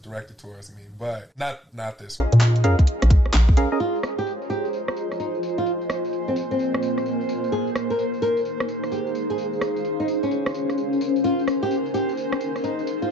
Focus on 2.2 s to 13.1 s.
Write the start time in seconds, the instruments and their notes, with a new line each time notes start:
Already playing: ambient pad F4 G#4 D#5 G#5
2.32 fm bass A#2, closed hi-hat
2.41 clap, closed hi-hat
2.50 ambient pad C#5
2.56 closed hi-hat
2.64 fm bass F2, synth stab C#4 G#4 A#4 F5, open hi-hat
2.79 ambient pad A#5, kick, closed hi-hat
2.87 closed hi-hat
3.02 fm bass A#1, cross-stick, closed hi-hat
3.10 kick, open hi-hat
3.26 cross-stick
3.34 fm bass A#1, clap, closed hi-hat
3.49 kick
3.57 synth stab C#4 G#4 A#4 F5, open hi-hat
3.72 synth stab C#4 G#4 A#4 D#5
3.80 nylon-string guitar F4, ambient pad F4, analog synth pad C5, tambourine
3.95 tambourine
4.03 ambient pad D#5, cross-stick, tambourine
4.18 nylon-string guitar G4, tambourine
4.27 tambourine
4.42 tambourine
4.50 nylon-string guitar G4, tambourine
4.65 ambient pad G#5, tambourine
4.73 tambourine
4.88 cross-stick, tambourine
4.96 tambourine
5.12 cross-stick, tambourine
5.20 nylon-string guitar D#4, tambourine
5.35 tambourine
5.43 tambourine
5.58 nylon-string guitar F4, tambourine
5.66 ambient pad A#3, tambourine
5.81 tambourine
5.90 cross-stick, tambourine
6.00 ambient pad A#4
6.05 tambourine
6.13 tambourine
6.28 nylon-string guitar C4, tambourine
6.36 tambourine
6.51 nylon-string guitar C4, tambourine
6.59 tambourine
6.74 cross-stick, tambourine
6.83 tambourine
6.98 cross-stick, tambourine
7.06 tambourine
7.21 tambourine
7.29 tambourine
7.44 tambourine
7.52 ambient pad D#4, nylon-string guitar G#4, tambourine
7.67 tambourine
7.75 cross-stick, tambourine
7.90 nylon-string guitar A#4, tambourine
7.99 tambourine
8.09 ambient pad G#4
8.14 tambourine
8.22 nylon-string guitar A#4, tambourine
8.37 ambient pad F5, tambourine
8.45 tambourine
8.60 cross-stick, tambourine
8.68 tambourine
8.84 cross-stick, tambourine
8.92 nylon-string guitar G4, tambourine
9.07 tambourine
9.15 tambourine
9.30 nylon-string guitar G#4, tambourine
9.38 ambient pad C#4, tambourine
9.53 tambourine
9.61 cross-stick, tambourine
9.77 tambourine
9.85 tambourine
10.00 nylon-string guitar D#4, tambourine
10.05 ambient pad A#4, tambourine
10.23 nylon-string guitar C#4, ambient pad G#5, tambourine
10.31 tambourine
10.46 cross-stick, tambourine
10.54 tambourine
10.70 cross-stick, tambourine
10.78 tambourine
10.93 tambourine
11.01 tambourine
11.16 tambourine
11.24 ambient pad D#4, nylon-string guitar F4, analog synth pad C5, tambourine
11.39 tambourine
11.48 cross-stick, tambourine
11.63 nylon-string guitar G4, tambourine
11.71 tambourine
11.86 tambourine
11.92 nylon-string guitar G4, ambient pad G#4, tambourine
12.09 ambient pad F5, tambourine
12.17 tambourine
12.32 cross-stick, tambourine
12.41 tambourine
12.56 cross-stick, tambourine
12.64 nylon-string guitar D#4, tambourine
12.79 tambourine
12.87 tambourine
13.02 nylon-string guitar F4, tambourine